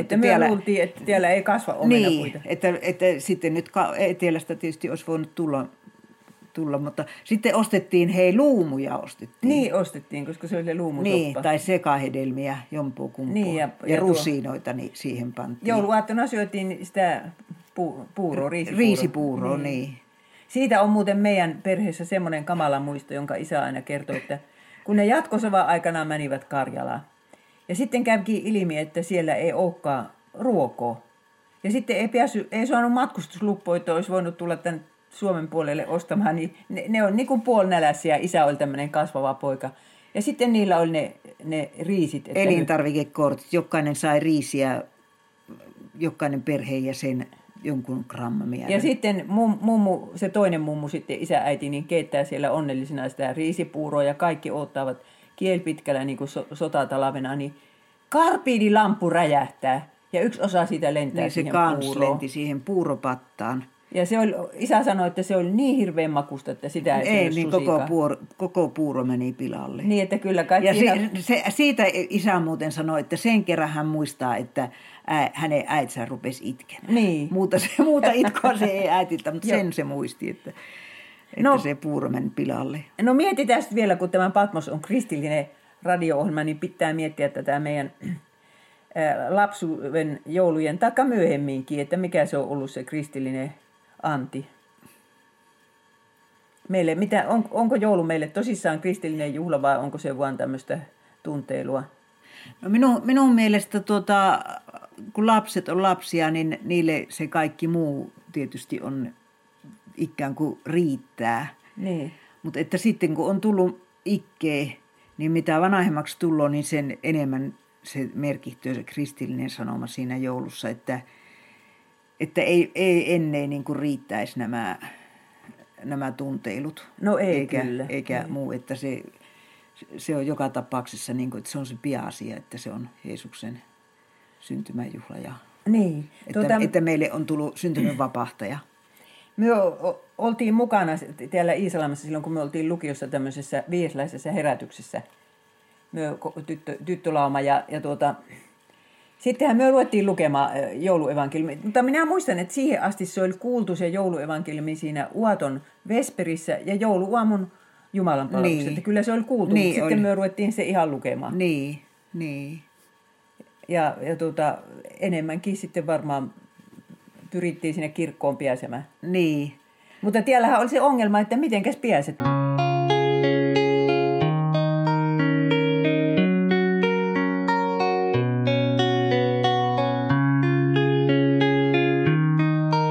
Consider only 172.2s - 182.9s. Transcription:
172.20 172.32 B3 soft
172.20 172.58 C#4 soft
172.20 172.31 F#4 medium
172.25 174.21 C#3 medium
172.58 173.87 F4 soft
172.90 173.55 G#4 medium
173.24 174.57 C#4 medium
173.56 174.28 G#4 medium
173.89 174.28 F4 soft
174.21 176.17 D#3 medium
174.54 175.83 D#4 soft
174.87 175.51 A#4 soft
175.19 177.15 C#4 medium
175.51 176.24 A#4 medium
175.85 176.24 D#4 soft
176.17 178.14 F#3 medium
176.51 177.80 F#4 medium
176.83 177.47 A#4 medium
177.16 178.47 C#4 medium
177.48 178.20 A#4 medium
177.80 178.20 F#4 soft
178.14 180.10 B2 medium
178.47 179.77 C#4 soft
178.79 179.43 F#4 medium
179.11 180.17 B3 medium
179.44 180.17 F#4 medium
179.78 180.43 C#4 soft
180.10 182.06 C#3 medium
180.43 181.73 F4 soft
180.76 181.40 G#4 medium
181.09 182.42 C#4 soft
181.41 182.14 G#4 medium
181.74 182.14 F4 soft
182.07 182.90 D#3 medium
182.39 182.90 D#4 soft
182.73 182.90 A#4 medium

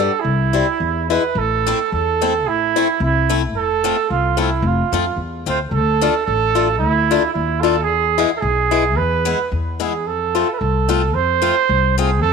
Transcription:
0.00 0.11 G3 soft
0.00 0.11 B3 soft
0.00 0.11 D4 medium
0.00 0.22 A4 medium
0.20 1.08 E4 medium
0.24 0.61 C2 medium
0.53 0.66 G3 medium
0.53 0.66 C4 medium
0.53 0.66 E4 medium
0.80 1.16 E2 medium
1.10 1.22 G#3 soft
1.10 1.22 B3 soft
1.10 1.22 E4 medium
1.10 1.40 B4 medium
1.35 1.71 A1 medium
1.35 1.92 A4 medium
1.67 1.78 A3 medium
1.67 1.78 C4 medium
1.67 1.78 E4 medium
1.92 2.47 E2 medium
1.92 2.49 A4 medium
2.22 2.32 A3 medium
2.22 2.33 C4 soft
2.22 2.32 E4 medium
2.47 2.82 A1 medium
2.47 3.01 E4 medium
2.76 2.87 A3 medium
2.76 2.87 C4 medium
2.76 2.87 E4 medium
3.00 3.56 C2 medium
3.00 3.40 E4 medium
3.29 3.41 A3 medium
3.29 3.41 C4 soft
3.29 3.41 E4 medium
3.56 3.91 F1 medium
3.56 4.06 A4 medium
3.84 3.95 A3 medium
3.84 3.95 C4 medium
3.84 3.95 F4 medium
4.10 4.64 C2 medium
4.10 4.41 F4 medium
4.37 4.49 A3 medium
4.37 4.49 C4 soft
4.37 4.69 E4 medium
4.37 4.49 F4 medium
4.62 4.81 F1 medium
4.67 5.20 F4 medium
4.92 5.15 F2 medium
4.92 5.04 A3 medium
4.92 5.04 C4 soft
4.92 5.04 F4 medium
5.16 5.43 E2 medium
5.46 5.71 D2 medium
5.46 5.58 A3 soft
5.46 5.58 C4 soft
5.46 5.58 F4 medium
5.46 5.60 C5 medium
5.71 6.07 D2 medium
5.71 6.23 A4 medium
6.01 6.13 A3 medium
6.01 6.13 D4 medium
6.01 6.13 F4 medium
6.26 6.82 A1 medium
6.26 6.77 A4 medium
6.55 6.67 A3 soft
6.55 6.67 D4 soft
6.55 6.67 F4 medium
6.79 7.17 D2 medium
6.79 7.30 E4 medium
7.11 7.22 A3 medium
7.11 7.22 D4 medium
7.11 7.22 F4 medium
7.34 7.88 D#2 medium
7.34 7.62 E4 medium
7.61 7.75 A3 soft
7.61 7.75 D4 medium
7.61 7.75 F4 medium
7.61 7.83 A4 medium
7.83 8.30 G#4 medium
7.88 8.24 E2 loud
8.18 8.29 G#3 medium
8.18 8.29 B3 medium
8.18 8.29 E4 medium
8.37 8.98 G#4 medium
8.37 8.42 A4 medium
8.42 8.97 B1 medium
8.71 8.83 G#3 medium
8.71 8.83 B3 soft
8.71 8.83 E4 medium
8.97 9.33 E2 medium
8.97 9.51 B4 medium
9.25 9.37 G#3 medium
9.25 9.37 B3 soft
9.25 9.38 E4 medium
9.52 10.06 E2 medium
9.80 9.92 G#3 soft
9.80 9.92 B3 soft
9.80 9.92 E4 soft
9.80 10.09 G#4 medium
10.06 10.42 F2 medium
10.06 10.52 A4 medium
10.35 10.47 A3 soft
10.35 10.47 C4 soft
10.35 10.47 F4 medium
10.53 10.61 B4 medium
10.59 11.15 C2 medium
10.59 11.16 A4 medium
10.89 11.01 A3 medium
10.89 11.01 C4 soft
10.89 11.01 F4 medium
11.15 11.50 F2 medium
11.15 11.98 C5 loud
11.42 11.54 A3 medium
11.42 11.54 C4 soft
11.42 11.55 F4 medium
11.69 12.23 C2 medium
11.98 12.09 A3 medium
11.98 12.09 C4 medium
11.98 12.10 F4 medium
11.98 12.21 G#4 medium
12.22 12.33 F2 medium
12.22 12.32 A4 loud

